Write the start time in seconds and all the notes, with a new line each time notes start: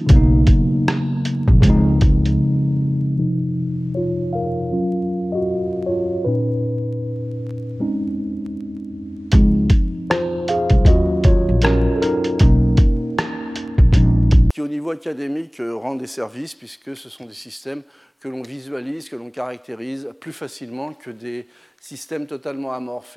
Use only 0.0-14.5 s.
Already playing: D#3 F#3 A#3 C#4 D#4 F4
0.07 B1 C#3 F#3, kick, closed hi-hat
0.11 A#3 B3
0.16 D#4
0.47 kick, closed hi-hat
0.88 cross-stick, closed hi-hat
1.25 closed hi-hat
1.48 A#1, kick
1.60 C#2 C#3 F3, kick, closed hi-hat
1.65 G#3 C4
1.70 D#4
2.01 kick, closed hi-hat
2.25 closed hi-hat
3.18 C3 F3 D#4
3.95 F4 C#5
4.33 A#4 F5
4.72 F#3 C#4 F4
5.32 F#4 D#5
5.86 F4 C#5
6.25 A#2 C#4 D#4 B4
7.80 G#3 C4 C#4 D#4
9.32 C#2 F3 C4 D#4, kick, closed hi-hat
9.70 kick, closed hi-hat
10.10 F4 C5, cross-stick, closed hi-hat
10.48 G#4 F5, closed hi-hat
10.70 C2, kick, closed hi-hat
10.85 D#2 F#3 C#4 F4 F#4 D#5, kick, closed hi-hat
11.24 F4 C#5, kick, closed hi-hat
11.49 A#1
11.62 C#4 A#4, cross-stick, closed hi-hat
11.96 A4
12.02 D#4 A#4, closed hi-hat
12.24 closed hi-hat
12.39 B1 A#3 C#4 D#4, kick, closed hi-hat
12.77 kick, closed hi-hat
13.18 cross-stick, closed hi-hat
13.56 closed hi-hat
13.78 A#1, kick
13.93 A#1 G#3 C4 C#4 D#4, kick, closed hi-hat
14.31 kick, closed hi-hat